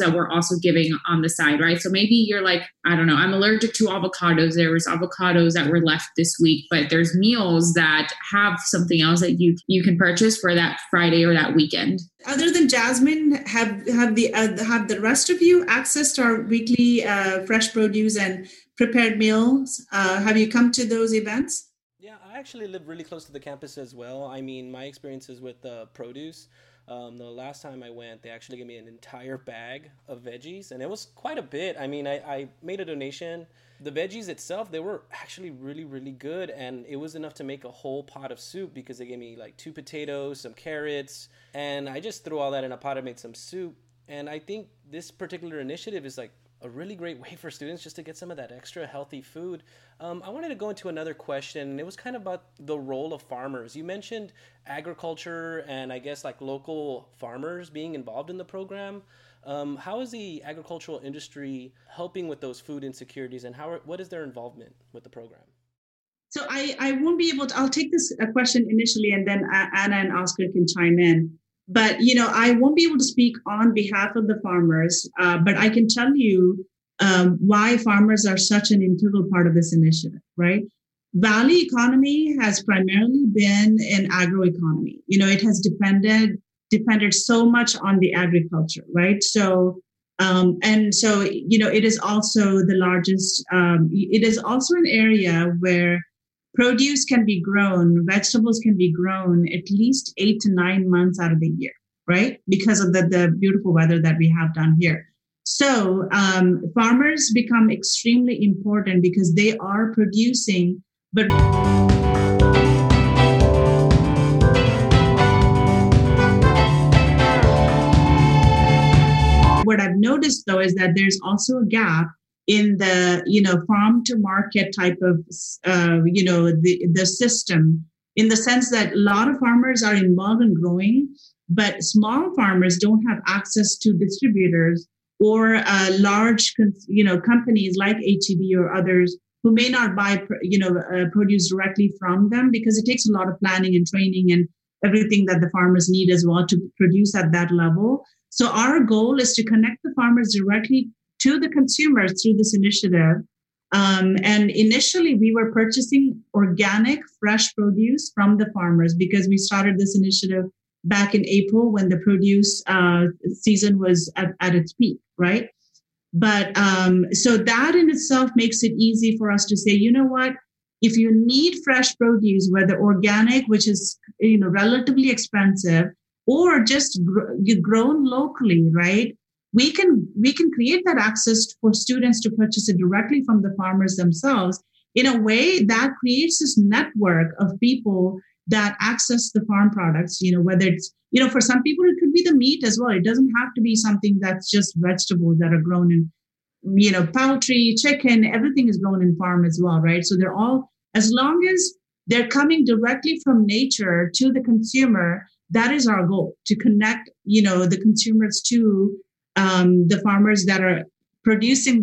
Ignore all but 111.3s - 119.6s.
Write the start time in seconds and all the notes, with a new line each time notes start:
Already playing: G1 D3 G3 D4 F#4 A4 B4
111.39 muted clean electric guitar stroke, kick, closed hi-hat
111.53 D4 F#4 B4, closed hi-hat
111.64 G2 D4 F#4 D5, open hi-hat
111.77 muted clean electric guitar stroke, closed hi-hat
111.89 D2, muted clean electric guitar stroke, kick, snare, clap
112.03 D4 F#4 B4, closed hi-hat
112.14 G2 D4 F#4 B4, open hi-hat
112.28 muted clean electric guitar stroke, closed hi-hat
112.39 C2 C3 C4 D4 E4 B4, muted clean electric guitar stroke, kick, closed hi-hat
112.53 B3 D4 E4 G4 B4 E5, closed hi-hat
112.64 C3 D4 E4 B4, open hi-hat
112.79 muted clean electric guitar stroke, closed hi-hat
112.90 C2 B3 G4 E5, muted clean electric guitar stroke, kick, snare, clap
113.04 D4 E4 B4, closed hi-hat
113.15 C3 B3 D4 E4 G4 B4 E5, open hi-hat
113.29 muted clean electric guitar stroke, closed hi-hat
113.39 D2 D3 A3 D4 E4 G4 C5, muted clean electric guitar stroke, kick, closed hi-hat
113.54 D4 G4 C5, closed hi-hat
113.65 D3 D4 G4 D5, open hi-hat
113.79 muted clean electric guitar stroke, closed hi-hat
113.91 A1, muted clean electric guitar stroke, kick, snare, clap
114.04 D4 G4 C5, closed hi-hat
114.15 D3 D4 G4 C5, open hi-hat
114.29 muted clean electric guitar stroke, closed hi-hat
114.41 A1 B2 C3 A3 E4 G4 B4 C5, muted clean electric guitar stroke, kick, closed hi-hat
114.54 C4 G4 B4 E5, closed hi-hat
114.66 A2 C4 G4 B4, open hi-hat
114.80 muted clean electric guitar stroke, closed hi-hat
114.91 A1 C4 G4 B4 E5, kick, snare, clap
115.04 muted clean electric guitar stroke, closed hi-hat
115.15 G1 D3 G3 D4 F#4 A4 B4 F#5, muted clean electric guitar stroke, open hi-hat
115.30 D4 F#4 B4, closed hi-hat
115.42 muted clean electric guitar stroke, kick, closed hi-hat
115.55 D4 F#4 B4, closed hi-hat
115.67 G2 D4 F#4 D5, open hi-hat
115.80 muted clean electric guitar stroke, closed hi-hat
115.92 D2, muted clean electric guitar stroke, kick, snare, clap
116.05 D4 F#4 B4, closed hi-hat
116.17 G2 B3 D4 F#4 G4 B4, open hi-hat
116.31 muted clean electric guitar stroke, closed hi-hat
116.41 D2 D3 F#3 C4 D4 E4 F#4 A4 C5, muted clean electric guitar stroke, kick, closed hi-hat
116.55 C4 A4 E5, closed hi-hat
116.67 D3, open hi-hat
116.81 muted clean electric guitar stroke, closed hi-hat
116.92 D2 C4 A4 E5, muted clean electric guitar stroke, kick, snare, clap
117.06 C4 E4 F#4, closed hi-hat
117.18 D3 C4 E4 F#4 A4 C5 E5, open hi-hat
117.31 muted clean electric guitar stroke, closed hi-hat
117.42 D2 D3 A3 C4 D4 E4 F#4 A4 C5 A5, muted clean electric guitar stroke, kick, crash
117.55 A3 C4 F#4, closed hi-hat
117.67 D3 A3 C4 A4, open hi-hat
117.81 muted clean electric guitar stroke, closed hi-hat
117.93 D2, muted clean electric guitar stroke, kick, snare, clap
118.06 D2 A3 C4 F#4, closed hi-hat
118.18 D3 A3 C4 F#4, open hi-hat
118.31 muted clean electric guitar stroke, closed hi-hat
118.42 D2, muted clean electric guitar stroke, kick, closed hi-hat
118.56 A3 C4 F#4, closed hi-hat
118.67 D3 A3 C4 F#4, open hi-hat
118.81 muted clean electric guitar stroke, closed hi-hat
118.91 D3 A3 C4 F#4, kick, snare, clap
119.06 muted clean electric guitar stroke, closed hi-hat
119.17 C#2, muted clean electric guitar stroke, open hi-hat
119.31 A3 C4 F#4, closed hi-hat
119.41 D2 D3 D4 E4 F4 C5, muted clean electric guitar stroke, kick, closed hi-hat
119.50 F#4
119.56 A3 C4 F#4, closed hi-hat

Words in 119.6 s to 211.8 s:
what I've noticed though is that there's also a gap in the you know farm to market type of uh, you know the the system in the sense that a lot of farmers are involved in growing but small farmers don't have access to distributors or uh, large, you know, companies like HEB or others who may not buy, you know, uh, produce directly from them because it takes a lot of planning and training and everything that the farmers need as well to produce at that level. So our goal is to connect the farmers directly to the consumers through this initiative. Um, and initially, we were purchasing organic, fresh produce from the farmers because we started this initiative back in April when the produce uh, season was at, at, its peak, right? But um, so that in itself makes it easy for us to say, you know what? If you need fresh produce, whether organic, which is you know relatively expensive, or just gr- grown locally, right? We can we can create that access for students to purchase it directly from the farmers themselves. In a way, that creates this network of people that access the farm products, you know, whether it's, you know, for some people, it could be the meat as well. It doesn't have to be something that's just vegetables that are grown in, you know, poultry, chicken, everything is grown in farm as well, right? So they're all, as long as they're coming directly from nature to the consumer, that is our goal to connect, you know, the consumers to um, the farmers that are producing